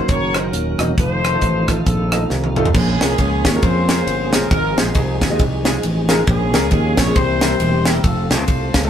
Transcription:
Already playing: D#3 F#3 A#3 C#4 F#4
0.08 F#1 A#4 C#5, kick, closed hi-hat
0.34 A#3 C#4 D#4 F#4 A#4 C5, cross-stick, closed hi-hat
0.53 D#1, closed hi-hat
0.78 E1 A#3 D#4 F#4 D#5, cross-stick, closed hi-hat
0.98 F1 F3 A3 C4 D#4 F4 A4 C5, kick, closed hi-hat
1.23 F4 C5, cross-stick, closed hi-hat
1.32 A3 D#4 F4 C5
1.41 A1, kick, closed hi-hat
1.68 A3 D#4 F4 A4 C5, kick, cross-stick, closed hi-hat
1.86 A#1 C4 D#4 A4, kick, closed hi-hat
2.12 A3 D#4 F4 D#5, cross-stick, closed hi-hat
2.30 C2, snare
2.44 high tom
2.56 A3 D#4 F4 A4, mid tom
2.65 floor tom
2.73 A#1 A#2 F3 G#3 A#3 C#4 F4 G#4, kick, crash
3.00 C2 G#3 C#4 F4 A#4, snare, ride
3.18 C#2, kick, ride
3.44 D#2 F4 C#5, kick, snare, ride
3.54 G#3 C#4 F4 A#4
3.62 F2 F4 G#4 C5, kick, ride
3.89 G#3 C#4 F4 A#4, snare, ride
4.07 G1, ride
4.33 G#3 C#4 F4 A#4 C5, snare, ride
4.51 G#1 G#2 F3 C4 D#4 F4 A#4, kick, ride
4.76 A#1 G#3 C4 D#4 F4 G#4 C5, snare, ride
4.95 C2, kick, ride
5.21 D#2 F4 C5, kick, snare, ride
5.30 G#3 D#4 F4 D#5
5.39 C2, kick, ride
5.64 G#3 D#4 F4 G#4, snare, ride
5.83 A1, ride
6.09 G#3 D#4 F4 A#4, snare, ride
6.27 A#1 A#2 F3 A#3 C#4 F4 G#4, kick, ride
6.53 C#2 G#3 C#4 F4 A#4, snare, ride
6.71 D#2, kick, ride
6.96 A#1 F4 C#5, kick, snare, ride
7.07 G#3 C#4 F4 G#4
7.14 C2 C3 E3 G3 C4 E4 G4 C5, kick, ride
7.41 G3 C4 E4 A#4, snare, ride
7.60 E1, ride
7.84 G3 C4 E4 G4 A#4, snare, ride
8.02 F1 A3 C4 F4 A4, kick, ride
8.29 C#2 A3 C4 F4 A4 C5, snare, ride
8.48 C2, kick, ride
8.74 C#2 F4 C5, kick, snare, ride
8.84 A3 C4 F4 A4

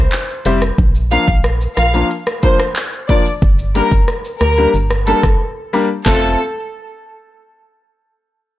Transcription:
0.12 clap, shaker
0.29 shaker
0.45 F1 G3 C4 E4 G4 C5, closed hi-hat, shaker
0.62 cross-stick, shaker
0.78 A#1, kick, shaker
0.95 shaker
1.11 F3 A#3 D4 F4 A#4 F5, closed hi-hat, shaker
1.28 A#1, kick, shaker
1.44 cross-stick, shaker
1.61 shaker
1.77 A#1 F4 A#4 F5, cross-stick, closed hi-hat, shaker
1.94 F3 A#3 D4 F4 A#4, shaker
2.10 shaker
2.27 cross-stick, shaker
2.43 F3 A#3 D4 F4 A#4 C5, kick, closed hi-hat, shaker
2.60 cross-stick, shaker
2.76 clap, shaker
2.93 shaker
3.09 F3 A#3 D4 F4 A#4 D5, kick, closed hi-hat, shaker
3.26 shaker
3.42 G1, kick, shaker
3.59 shaker
3.75 G3 A#3 D4 G4 A#4, closed hi-hat, shaker
3.92 G1, kick, shaker
4.08 cross-stick, shaker
4.25 shaker
4.41 D2 G4 A#4, cross-stick, closed hi-hat, shaker
4.57 G3 A#3 D4 G4 A#4, shaker
4.74 G1, shaker
4.90 cross-stick, shaker
5.07 G3 A#3 D4 G4 A4 A#4, closed hi-hat, shaker
5.23 G1, kick, cross-stick, shaker
5.73 G3 A#3 D4 G4 A#4
6.06 F1 A3 C4 F4 A4, kick, snare, clap

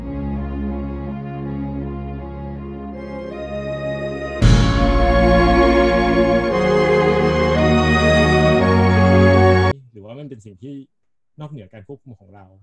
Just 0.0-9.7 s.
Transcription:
0.01 C#2 C#3 F3 C#4 G#4
0.37 G#3 F4
0.71 F3 C#4 G#4
1.07 C#2 C#3 G#3 F4
1.43 F3 C#4 G#4
1.81 G#3 F4
2.17 C#2 C#3 F3 C#4 G#4
2.56 G#3 F4
2.94 F3 C#4 G#4 C5 C6
3.31 C#2 C#3 G#3 F4 D#5 D#6
3.68 F3 C#4 G#4
4.06 G#3 F4
4.41 A#1 A#2 A#3 C#4 F4 C#5 C#6, concert bass drum, crash
6.52 D#2 F#3 A#3 F#4 G#4 C5 C6
7.21 C5 C6
7.55 F#4 D#5 D#6
7.91 G#4
8.26 F#4
8.60 F#2 A#3 C#4 A#4 C#5 C#6
8.96 G#4
9.30 F#4
9.64 A#4

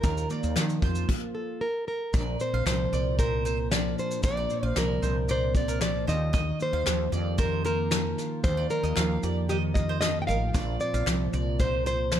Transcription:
Already playing: F3 A#3 F4 G4 A#4
0.03 D#2 D#3 A#4, kick, shaker
0.17 shaker
0.30 A#3 D5, shaker
0.43 D#2, shaker
0.56 D#3 F3, snare, clap, shaker
0.69 shaker
0.82 F2 F4 C5, kick
0.95 shaker
1.09 kick, crash
1.35 A4
1.61 A#4
1.88 A#4
2.14 A#1 A#2 D5, kick, shaker
2.40 C4 C5, shaker
2.53 A#1 F5
2.66 C2 F3 C5, snare, clap, shaker
2.92 C2 A#4 D5, shaker
3.19 A#2 A#4 C5, kick, shaker
3.45 C4 C5, shaker
3.71 F3 D5, snare, clap, shaker
3.96 D4 C5, shaker
4.11 shaker
4.22 A#1 A#2 D5, kick, shaker
4.37 D5
4.49 C4, shaker
4.63 A#1 F5
4.68 C5
4.75 C2 F3 A#4 D5, snare, clap, shaker
5.02 C2 A#4 C5, shaker
5.27 A#2 C5 D5, shaker
5.54 C4 D5, kick, shaker
5.68 A#4, shaker
5.80 F3 D5, snare, clap, shaker
6.07 D#2 D#3 C5 D#5, snare, shaker
6.33 D#3 D#5, kick, shaker
6.59 A#3 C5, shaker
6.73 D#2 F5
6.86 D#2 F3, snare, clap, shaker
7.12 F2 G4 D5, shaker
7.38 D#3 A#4 C5, kick, shaker
7.65 A#3 A#4 C5, shaker
7.91 F3, snare, clap, shaker
8.18 F4, snare, shaker
8.44 D#2 D#3 C5, kick, shaker
8.57 D5
8.70 A#3 A#4, shaker
8.83 D#2 D#5, shaker
8.96 D#2 F3 F5, snare, clap, shaker
9.23 F2 G4 D5, shaker
9.49 D#3 G4 D#5, shaker
9.74 A#3 D#5, kick, shaker
9.89 C5
10.01 F3 D#5, snare, clap, shaker
10.22 G5
10.27 A1 F4 A#4 F5, shaker
10.53 A#1 A#2 D5, kick, shaker
10.80 C4 D5, shaker
10.94 A#1 F5, shaker
11.07 C2 F3, snare, clap, shaker
11.33 C2 A#4 D5, shaker
11.59 A#2 C5, kick, shaker
11.86 C4 C5, shaker
12.12 F3, snare, clap, shaker

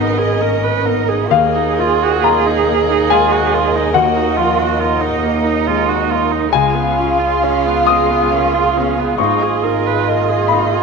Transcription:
Already playing: G#1 G#2 B3 C#4 D#4 G#4 A#4 D#5 F#5
0.18 G#4
0.40 A#3 C#4 A#4
0.63 B4
0.85 B3 D#4 A#4
1.08 G#4
1.28 D#2 A#3 G#4 A#4 D#5 F5
1.32 A#3
1.55 D#4
1.78 F4
2.03 F#4
2.24 F4 A#4 A#5
2.46 D#4
2.67 A#3
2.90 D#4
3.10 G#3 F4 G#5
3.32 F#4
3.53 A#3 F4
3.75 D#4
3.94 D#2 A#3 F#4 F#5
4.16 D#4
4.37 F3 F4
4.57 F#4
4.79 D#4 F4 A#4
5.00 D#4
5.23 A#3
5.44 D#4
5.67 G#3 F4
5.89 F#4
6.10 A#3 F4
6.31 D#4
6.51 C#2 G#3 C#4 F4 G#4 F5 G#5
6.74 B3
6.98 C#4 F4
7.19 F4
7.43 C#4 C#5
7.66 B3
7.87 G#3 B3 D#6
8.10 B3
8.31 A#3 C#4
8.54 F4
8.77 B3 C#4
8.98 B3
9.17 G#1 G#2 A#3 D#4 F4 D#5 C#6
9.42 G#4
9.63 D#4 A#4
9.86 B4
10.05 A#4 D#5
10.29 G#4
10.48 A#3 D#4 B5
10.72 G#4

